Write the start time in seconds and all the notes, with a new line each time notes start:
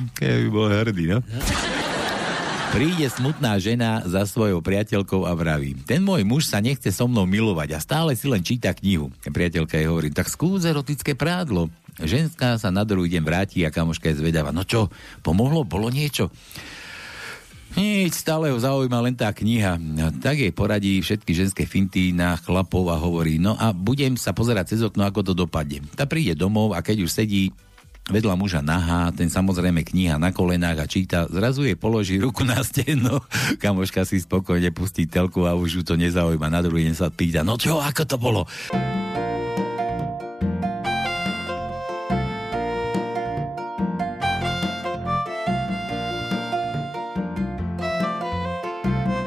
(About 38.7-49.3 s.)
38.73 C2 C3 F3 A3 C4 F4 A4, high conga
38.94 A1, high conga
39.14 A#1 F3 A#3 D4 F4 A#4, high conga
39.36 A#3 D4 F4, high conga
39.46 A#2
39.57 F3 A#3 D4 F4 A#4, high conga
39.78 A#3 D4 F4, high conga
39.88 A#1
39.99 muted nylon-string guitar stroke, high conga, low conga
40.20 A#3 D4 F4 A#4, high conga
40.41 F2 F3 A#3 D4 F4, high conga
40.62 A#1 F4, high conga
40.83 F1 C3 F3 A3 C4 F4 G5, high conga
41.04 A3 C4 F4 C5 F5, high conga
41.15 F2
41.26 C3 F3 A3 C4 F4, high conga
41.47 A3 C4 F4 C5 F5, high conga
41.57 F1
41.68 C5, muted nylon-string guitar stroke, high conga
41.89 A3 C4 F4 A4, high conga
42.10 C2 C3 F3 A3 C4 F4 A4, high conga
42.31 A1
42.52 A#1 F3 A#3 D4 F4 A#4, high conga
42.72 A#3 D4 F4, high conga
42.83 A#2
42.93 F3 A#3 D4 F4 A#4, high conga
43.14 A#3 D4 F4, high conga
43.25 A#1
43.36 muted nylon-string guitar stroke, high conga, low conga
43.57 A#3 D4 F4 A#4, high conga
43.78 F2 F3 A#3 D4 F4, high conga
43.99 G1 F4
44.20 F1 C3 F3 A3 C4 F4 G5, high conga
44.41 A3 C4 F4 C5 F5, high conga
44.52 F2
44.63 C3 F3 A3 C4 F4, high conga
44.84 A3 C4 F4 C5 F5, high conga
44.94 F1
45.05 D5, muted nylon-string guitar stroke, high conga
45.26 A3 C4 F4 A4 E5, high conga
45.47 C2 C3 F3 A3 C4 F4 F5, high conga
45.68 A1 F5, high conga
45.89 A#1 F3 A#3 D4 F4, high conga
46.10 A#3 D4 F4, high conga
46.20 A#2
46.31 F3 A#3 D4 F4 A#4, high conga
46.52 A#3 D4 F4, high conga
46.63 A#1
46.73 muted nylon-string guitar stroke, high conga, low conga
46.94 A#3 D4 F4 A#4, high conga
47.15 F2 F3 A#3 D4 F4, high conga
47.36 C2 F4, high conga
47.57 F2 C3 F3 A3 C4 F4, high conga
47.79 A3 C4 F4 C5 E5, high conga
47.89 F3
48.00 C3 F3 A3 C4 F4 D5, high conga
48.21 A3 C4 F4 B4 F5, high conga
48.32 F2
48.42 C5, muted nylon-string guitar stroke, high conga
48.63 A3 C4 F4 A4, high conga
48.83 C2 C3 F3 A3 C4 F4, high conga
48.88 A4
49.06 B1 C5, high conga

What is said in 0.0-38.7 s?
Keby bol hrdý, no? Príde smutná žena za svojou priateľkou a vraví, ten môj muž sa nechce so mnou milovať a stále si len číta knihu. Priateľka jej hovorí, tak skús erotické prádlo. Ženská sa na druhý deň vráti a kamoška je zvedavá. No čo, pomohlo? Bolo niečo? Nič, stále ho zaujíma len tá kniha. Tak jej poradí všetky ženské finty na chlapov a hovorí, no a budem sa pozerať cez okno, ako to dopadne. Tá príde domov a keď už sedí vedľa muža nahá, ten samozrejme kniha na kolenách a číta, zrazu jej položí ruku na steno, kamoška si spokojne pustí telku a už ju to nezaujíma. Na druhý deň sa pýta, no čo, ako to bolo?